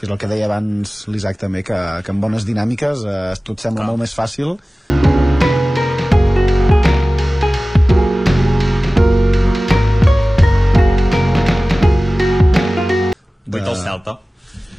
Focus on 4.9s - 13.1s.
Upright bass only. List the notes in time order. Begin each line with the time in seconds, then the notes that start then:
Already playing: C#2
5.40 F1
6.12 F#1
6.83 C#2
7.55 A#1
8.26 F1
8.97 F#1
9.55 muted upright bass stroke
9.69 G#1
10.39 F#1
11.12 F1
11.83 F#1
12.54 F#2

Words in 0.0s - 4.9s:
Que és el que deia abans l'Isaac també, que, que en bones dinàmiques eh, tot sembla molt més fàcil.